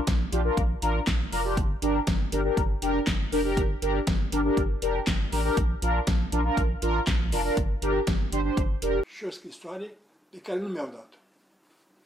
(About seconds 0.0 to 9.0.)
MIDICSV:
0, 0, Header, 1, 4, 480
1, 0, Start_track
1, 0, Key_signature, -2, "minor"
1, 0, Tempo, 500000
1, 1509, Time_signature, 4, 2, 24, 8
1, 8674, End_track
2, 0, Start_track
2, 0, Title_t, "Analog polysynth"
2, 0, Program_c, 0, 90
2, 309, Note_on_c, 0, 65, 82
2, 309, Note_on_c, 0, 67, 99
2, 310, Note_on_c, 0, 62, 90
2, 391, Note_off_c, 0, 62, 0
2, 391, Note_off_c, 0, 65, 0
2, 391, Note_off_c, 0, 67, 0
2, 429, Note_on_c, 0, 62, 84
2, 429, Note_on_c, 0, 65, 74
2, 429, Note_on_c, 0, 70, 92
2, 593, Note_off_c, 0, 62, 0
2, 593, Note_off_c, 0, 65, 0
2, 593, Note_off_c, 0, 70, 0
2, 790, Note_on_c, 0, 62, 89
2, 790, Note_on_c, 0, 65, 80
2, 790, Note_on_c, 0, 70, 96
2, 954, Note_off_c, 0, 62, 0
2, 954, Note_off_c, 0, 65, 0
2, 954, Note_off_c, 0, 70, 0
2, 1269, Note_on_c, 0, 62, 92
2, 1269, Note_on_c, 0, 65, 82
2, 1269, Note_on_c, 0, 70, 101
2, 1351, Note_off_c, 0, 62, 0
2, 1351, Note_off_c, 0, 65, 0
2, 1351, Note_off_c, 0, 70, 0
2, 1390, Note_on_c, 0, 62, 82
2, 1390, Note_on_c, 0, 65, 74
2, 1390, Note_on_c, 0, 67, 92
2, 1509, Note_off_c, 0, 62, 0
2, 1509, Note_off_c, 0, 67, 0
2, 1510, Note_off_c, 0, 65, 0
2, 1749, Note_on_c, 0, 62, 91
2, 1749, Note_on_c, 0, 70, 95
2, 1750, Note_on_c, 0, 67, 81
2, 1913, Note_off_c, 0, 62, 0
2, 1913, Note_off_c, 0, 70, 0
2, 1914, Note_off_c, 0, 67, 0
2, 2230, Note_on_c, 0, 62, 93
2, 2230, Note_on_c, 0, 67, 84
2, 2230, Note_on_c, 0, 70, 100
2, 2312, Note_off_c, 0, 62, 0
2, 2312, Note_off_c, 0, 67, 0
2, 2312, Note_off_c, 0, 70, 0
2, 2349, Note_on_c, 0, 62, 80
2, 2349, Note_on_c, 0, 67, 75
2, 2349, Note_on_c, 0, 70, 87
2, 2513, Note_off_c, 0, 62, 0
2, 2513, Note_off_c, 0, 67, 0
2, 2513, Note_off_c, 0, 70, 0
2, 2708, Note_on_c, 0, 62, 90
2, 2708, Note_on_c, 0, 67, 79
2, 2708, Note_on_c, 0, 70, 98
2, 2873, Note_off_c, 0, 62, 0
2, 2873, Note_off_c, 0, 67, 0
2, 2873, Note_off_c, 0, 70, 0
2, 3189, Note_on_c, 0, 62, 93
2, 3189, Note_on_c, 0, 70, 100
2, 3190, Note_on_c, 0, 67, 84
2, 3271, Note_off_c, 0, 62, 0
2, 3271, Note_off_c, 0, 67, 0
2, 3271, Note_off_c, 0, 70, 0
2, 3309, Note_on_c, 0, 70, 91
2, 3310, Note_on_c, 0, 62, 80
2, 3310, Note_on_c, 0, 67, 76
2, 3473, Note_off_c, 0, 70, 0
2, 3474, Note_off_c, 0, 62, 0
2, 3474, Note_off_c, 0, 67, 0
2, 3668, Note_on_c, 0, 67, 82
2, 3669, Note_on_c, 0, 62, 88
2, 3669, Note_on_c, 0, 70, 97
2, 3833, Note_off_c, 0, 62, 0
2, 3833, Note_off_c, 0, 67, 0
2, 3833, Note_off_c, 0, 70, 0
2, 4149, Note_on_c, 0, 62, 91
2, 4150, Note_on_c, 0, 67, 84
2, 4150, Note_on_c, 0, 70, 96
2, 4231, Note_off_c, 0, 62, 0
2, 4231, Note_off_c, 0, 67, 0
2, 4231, Note_off_c, 0, 70, 0
2, 4270, Note_on_c, 0, 67, 74
2, 4270, Note_on_c, 0, 70, 92
2, 4271, Note_on_c, 0, 62, 84
2, 4434, Note_off_c, 0, 62, 0
2, 4434, Note_off_c, 0, 67, 0
2, 4434, Note_off_c, 0, 70, 0
2, 4629, Note_on_c, 0, 62, 89
2, 4629, Note_on_c, 0, 67, 79
2, 4629, Note_on_c, 0, 70, 100
2, 4793, Note_off_c, 0, 62, 0
2, 4793, Note_off_c, 0, 67, 0
2, 4793, Note_off_c, 0, 70, 0
2, 5110, Note_on_c, 0, 62, 90
2, 5110, Note_on_c, 0, 67, 81
2, 5110, Note_on_c, 0, 70, 100
2, 5191, Note_off_c, 0, 67, 0
2, 5192, Note_off_c, 0, 62, 0
2, 5192, Note_off_c, 0, 70, 0
2, 5228, Note_on_c, 0, 62, 81
2, 5229, Note_on_c, 0, 67, 76
2, 5229, Note_on_c, 0, 70, 93
2, 5349, Note_off_c, 0, 62, 0
2, 5349, Note_off_c, 0, 67, 0
2, 5349, Note_off_c, 0, 70, 0
2, 5589, Note_on_c, 0, 62, 91
2, 5590, Note_on_c, 0, 65, 84
2, 5590, Note_on_c, 0, 70, 96
2, 5753, Note_off_c, 0, 62, 0
2, 5754, Note_off_c, 0, 65, 0
2, 5754, Note_off_c, 0, 70, 0
2, 6069, Note_on_c, 0, 62, 92
2, 6069, Note_on_c, 0, 65, 83
2, 6069, Note_on_c, 0, 70, 96
2, 6151, Note_off_c, 0, 62, 0
2, 6151, Note_off_c, 0, 65, 0
2, 6151, Note_off_c, 0, 70, 0
2, 6190, Note_on_c, 0, 62, 79
2, 6190, Note_on_c, 0, 65, 75
2, 6190, Note_on_c, 0, 70, 92
2, 6354, Note_off_c, 0, 62, 0
2, 6354, Note_off_c, 0, 65, 0
2, 6354, Note_off_c, 0, 70, 0
2, 6549, Note_on_c, 0, 70, 101
2, 6550, Note_on_c, 0, 62, 92
2, 6550, Note_on_c, 0, 65, 81
2, 6713, Note_off_c, 0, 70, 0
2, 6714, Note_off_c, 0, 62, 0
2, 6714, Note_off_c, 0, 65, 0
2, 7030, Note_on_c, 0, 62, 91
2, 7030, Note_on_c, 0, 65, 85
2, 7030, Note_on_c, 0, 70, 96
2, 7112, Note_off_c, 0, 62, 0
2, 7112, Note_off_c, 0, 65, 0
2, 7112, Note_off_c, 0, 70, 0
2, 7149, Note_on_c, 0, 62, 84
2, 7149, Note_on_c, 0, 65, 76
2, 7149, Note_on_c, 0, 70, 94
2, 7269, Note_off_c, 0, 62, 0
2, 7269, Note_off_c, 0, 65, 0
2, 7269, Note_off_c, 0, 70, 0
2, 7511, Note_on_c, 0, 62, 88
2, 7511, Note_on_c, 0, 67, 81
2, 7511, Note_on_c, 0, 70, 103
2, 7674, Note_off_c, 0, 62, 0
2, 7674, Note_off_c, 0, 67, 0
2, 7674, Note_off_c, 0, 70, 0
2, 7990, Note_on_c, 0, 62, 94
2, 7990, Note_on_c, 0, 67, 84
2, 7990, Note_on_c, 0, 72, 101
2, 8071, Note_off_c, 0, 62, 0
2, 8071, Note_off_c, 0, 72, 0
2, 8072, Note_off_c, 0, 67, 0
2, 8110, Note_on_c, 0, 62, 80
2, 8110, Note_on_c, 0, 67, 71
2, 8110, Note_on_c, 0, 72, 90
2, 8274, Note_off_c, 0, 62, 0
2, 8274, Note_off_c, 0, 67, 0
2, 8274, Note_off_c, 0, 72, 0
2, 8469, Note_on_c, 0, 70, 99
2, 8470, Note_on_c, 0, 62, 89
2, 8470, Note_on_c, 0, 67, 82
2, 8634, Note_off_c, 0, 62, 0
2, 8634, Note_off_c, 0, 67, 0
2, 8634, Note_off_c, 0, 70, 0
2, 8674, End_track
3, 0, Start_track
3, 0, Title_t, "Analog synth bass"
3, 0, Program_c, 1, 38
3, 72, Note_on_c, 1, 34, 99
3, 239, Note_off_c, 1, 34, 0
3, 311, Note_on_c, 1, 34, 103
3, 478, Note_off_c, 1, 34, 0
3, 550, Note_on_c, 1, 34, 109
3, 718, Note_off_c, 1, 34, 0
3, 790, Note_on_c, 1, 33, 93
3, 958, Note_off_c, 1, 33, 0
3, 1030, Note_on_c, 1, 34, 98
3, 1198, Note_off_c, 1, 34, 0
3, 1269, Note_on_c, 1, 29, 81
3, 1510, Note_on_c, 1, 31, 102
3, 1524, Note_off_c, 1, 29, 0
3, 1678, Note_off_c, 1, 31, 0
3, 1749, Note_on_c, 1, 31, 97
3, 1917, Note_off_c, 1, 31, 0
3, 1991, Note_on_c, 1, 31, 105
3, 2158, Note_off_c, 1, 31, 0
3, 2229, Note_on_c, 1, 31, 104
3, 2397, Note_off_c, 1, 31, 0
3, 2469, Note_on_c, 1, 31, 107
3, 2637, Note_off_c, 1, 31, 0
3, 2709, Note_on_c, 1, 29, 90
3, 2877, Note_off_c, 1, 29, 0
3, 2949, Note_on_c, 1, 31, 107
3, 3117, Note_off_c, 1, 31, 0
3, 3189, Note_on_c, 1, 29, 92
3, 3429, Note_on_c, 1, 31, 109
3, 3443, Note_off_c, 1, 29, 0
3, 3597, Note_off_c, 1, 31, 0
3, 3669, Note_on_c, 1, 31, 102
3, 3837, Note_off_c, 1, 31, 0
3, 3911, Note_on_c, 1, 31, 106
3, 4079, Note_off_c, 1, 31, 0
3, 4149, Note_on_c, 1, 31, 94
3, 4317, Note_off_c, 1, 31, 0
3, 4389, Note_on_c, 1, 31, 104
3, 4557, Note_off_c, 1, 31, 0
3, 4629, Note_on_c, 1, 29, 96
3, 4797, Note_off_c, 1, 29, 0
3, 4869, Note_on_c, 1, 31, 103
3, 5037, Note_off_c, 1, 31, 0
3, 5110, Note_on_c, 1, 33, 92
3, 5278, Note_off_c, 1, 33, 0
3, 5349, Note_on_c, 1, 34, 108
3, 5517, Note_off_c, 1, 34, 0
3, 5589, Note_on_c, 1, 34, 112
3, 5757, Note_off_c, 1, 34, 0
3, 5832, Note_on_c, 1, 34, 98
3, 5999, Note_off_c, 1, 34, 0
3, 6070, Note_on_c, 1, 34, 95
3, 6238, Note_off_c, 1, 34, 0
3, 6309, Note_on_c, 1, 34, 111
3, 6477, Note_off_c, 1, 34, 0
3, 6549, Note_on_c, 1, 33, 102
3, 6717, Note_off_c, 1, 33, 0
3, 6790, Note_on_c, 1, 34, 109
3, 7029, Note_on_c, 1, 29, 89
3, 7043, Note_off_c, 1, 34, 0
3, 7197, Note_off_c, 1, 29, 0
3, 7269, Note_on_c, 1, 31, 111
3, 7437, Note_off_c, 1, 31, 0
3, 7508, Note_on_c, 1, 31, 113
3, 7676, Note_off_c, 1, 31, 0
3, 7751, Note_on_c, 1, 31, 112
3, 7918, Note_off_c, 1, 31, 0
3, 7988, Note_on_c, 1, 31, 113
3, 8156, Note_off_c, 1, 31, 0
3, 8230, Note_on_c, 1, 31, 104
3, 8398, Note_off_c, 1, 31, 0
3, 8469, Note_on_c, 1, 29, 98
3, 8637, Note_off_c, 1, 29, 0
3, 8674, End_track
4, 0, Start_track
4, 0, Title_t, "Drums"
4, 69, Note_on_c, 9, 42, 89
4, 71, Note_on_c, 9, 38, 127
4, 72, Note_on_c, 9, 36, 124
4, 165, Note_off_c, 9, 42, 0
4, 167, Note_off_c, 9, 38, 0
4, 168, Note_off_c, 9, 36, 0
4, 312, Note_on_c, 9, 42, 81
4, 408, Note_off_c, 9, 42, 0
4, 550, Note_on_c, 9, 36, 118
4, 552, Note_on_c, 9, 42, 73
4, 646, Note_off_c, 9, 36, 0
4, 648, Note_off_c, 9, 42, 0
4, 789, Note_on_c, 9, 42, 79
4, 885, Note_off_c, 9, 42, 0
4, 1030, Note_on_c, 9, 36, 125
4, 1030, Note_on_c, 9, 38, 115
4, 1030, Note_on_c, 9, 39, 95
4, 1031, Note_on_c, 9, 42, 82
4, 1126, Note_off_c, 9, 36, 0
4, 1126, Note_off_c, 9, 38, 0
4, 1126, Note_off_c, 9, 39, 0
4, 1127, Note_off_c, 9, 42, 0
4, 1272, Note_on_c, 9, 46, 70
4, 1368, Note_off_c, 9, 46, 0
4, 1509, Note_on_c, 9, 36, 122
4, 1510, Note_on_c, 9, 42, 84
4, 1605, Note_off_c, 9, 36, 0
4, 1606, Note_off_c, 9, 42, 0
4, 1750, Note_on_c, 9, 42, 72
4, 1846, Note_off_c, 9, 42, 0
4, 1988, Note_on_c, 9, 42, 83
4, 1990, Note_on_c, 9, 38, 122
4, 1991, Note_on_c, 9, 36, 123
4, 2084, Note_off_c, 9, 42, 0
4, 2086, Note_off_c, 9, 38, 0
4, 2087, Note_off_c, 9, 36, 0
4, 2230, Note_on_c, 9, 42, 77
4, 2326, Note_off_c, 9, 42, 0
4, 2469, Note_on_c, 9, 36, 127
4, 2471, Note_on_c, 9, 42, 74
4, 2565, Note_off_c, 9, 36, 0
4, 2567, Note_off_c, 9, 42, 0
4, 2709, Note_on_c, 9, 42, 82
4, 2805, Note_off_c, 9, 42, 0
4, 2949, Note_on_c, 9, 36, 127
4, 2949, Note_on_c, 9, 38, 115
4, 2949, Note_on_c, 9, 39, 94
4, 2950, Note_on_c, 9, 42, 83
4, 3045, Note_off_c, 9, 36, 0
4, 3045, Note_off_c, 9, 38, 0
4, 3045, Note_off_c, 9, 39, 0
4, 3046, Note_off_c, 9, 42, 0
4, 3192, Note_on_c, 9, 46, 70
4, 3288, Note_off_c, 9, 46, 0
4, 3429, Note_on_c, 9, 36, 121
4, 3429, Note_on_c, 9, 42, 85
4, 3525, Note_off_c, 9, 36, 0
4, 3525, Note_off_c, 9, 42, 0
4, 3670, Note_on_c, 9, 42, 71
4, 3766, Note_off_c, 9, 42, 0
4, 3908, Note_on_c, 9, 42, 89
4, 3910, Note_on_c, 9, 38, 122
4, 3911, Note_on_c, 9, 36, 127
4, 4004, Note_off_c, 9, 42, 0
4, 4006, Note_off_c, 9, 38, 0
4, 4007, Note_off_c, 9, 36, 0
4, 4151, Note_on_c, 9, 42, 82
4, 4247, Note_off_c, 9, 42, 0
4, 4389, Note_on_c, 9, 36, 122
4, 4391, Note_on_c, 9, 42, 73
4, 4485, Note_off_c, 9, 36, 0
4, 4487, Note_off_c, 9, 42, 0
4, 4628, Note_on_c, 9, 42, 80
4, 4724, Note_off_c, 9, 42, 0
4, 4869, Note_on_c, 9, 38, 119
4, 4869, Note_on_c, 9, 39, 95
4, 4870, Note_on_c, 9, 36, 124
4, 4870, Note_on_c, 9, 42, 85
4, 4965, Note_off_c, 9, 38, 0
4, 4965, Note_off_c, 9, 39, 0
4, 4966, Note_off_c, 9, 36, 0
4, 4966, Note_off_c, 9, 42, 0
4, 5112, Note_on_c, 9, 46, 70
4, 5208, Note_off_c, 9, 46, 0
4, 5349, Note_on_c, 9, 36, 121
4, 5349, Note_on_c, 9, 42, 85
4, 5445, Note_off_c, 9, 36, 0
4, 5445, Note_off_c, 9, 42, 0
4, 5590, Note_on_c, 9, 42, 76
4, 5686, Note_off_c, 9, 42, 0
4, 5828, Note_on_c, 9, 42, 85
4, 5830, Note_on_c, 9, 38, 126
4, 5831, Note_on_c, 9, 36, 123
4, 5924, Note_off_c, 9, 42, 0
4, 5926, Note_off_c, 9, 38, 0
4, 5927, Note_off_c, 9, 36, 0
4, 6071, Note_on_c, 9, 42, 79
4, 6167, Note_off_c, 9, 42, 0
4, 6309, Note_on_c, 9, 36, 127
4, 6312, Note_on_c, 9, 42, 74
4, 6405, Note_off_c, 9, 36, 0
4, 6408, Note_off_c, 9, 42, 0
4, 6549, Note_on_c, 9, 42, 78
4, 6645, Note_off_c, 9, 42, 0
4, 6789, Note_on_c, 9, 38, 115
4, 6789, Note_on_c, 9, 39, 94
4, 6789, Note_on_c, 9, 42, 84
4, 6790, Note_on_c, 9, 36, 125
4, 6885, Note_off_c, 9, 38, 0
4, 6885, Note_off_c, 9, 39, 0
4, 6885, Note_off_c, 9, 42, 0
4, 6886, Note_off_c, 9, 36, 0
4, 7031, Note_on_c, 9, 46, 72
4, 7127, Note_off_c, 9, 46, 0
4, 7269, Note_on_c, 9, 36, 118
4, 7269, Note_on_c, 9, 42, 83
4, 7365, Note_off_c, 9, 36, 0
4, 7365, Note_off_c, 9, 42, 0
4, 7509, Note_on_c, 9, 42, 75
4, 7605, Note_off_c, 9, 42, 0
4, 7748, Note_on_c, 9, 42, 88
4, 7750, Note_on_c, 9, 38, 125
4, 7751, Note_on_c, 9, 36, 123
4, 7844, Note_off_c, 9, 42, 0
4, 7846, Note_off_c, 9, 38, 0
4, 7847, Note_off_c, 9, 36, 0
4, 7992, Note_on_c, 9, 42, 80
4, 8088, Note_off_c, 9, 42, 0
4, 8230, Note_on_c, 9, 36, 122
4, 8232, Note_on_c, 9, 42, 73
4, 8326, Note_off_c, 9, 36, 0
4, 8328, Note_off_c, 9, 42, 0
4, 8468, Note_on_c, 9, 42, 77
4, 8564, Note_off_c, 9, 42, 0
4, 8674, End_track
0, 0, End_of_file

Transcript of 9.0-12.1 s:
și o scrisoare pe care nu mi-au dat-o.